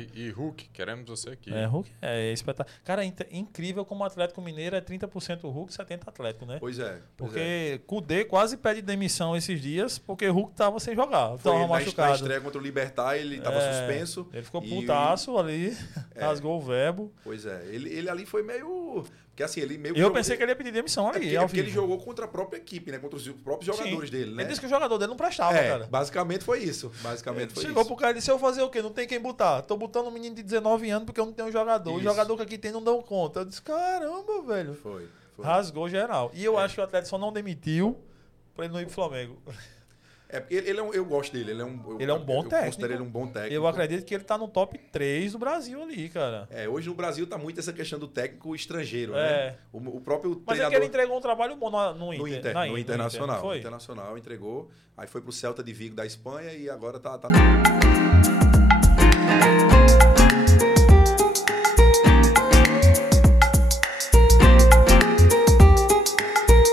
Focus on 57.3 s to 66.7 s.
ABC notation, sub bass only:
X:1
M:4/4
L:1/16
Q:"Swing 16ths" 1/4=102
K:Bbdor
V:1 name="Sub bass" clef=bass
z3 B,,, z F,, z4 F,,, A,,, z4 | B,,,3 F,,, z F,, z2 E,, z4 z B,,, z | z3 B,,, z F,, z8 B,,, B,,, | B,,,3 F,,, z F,, z2 E,, z4 z B,,, z |]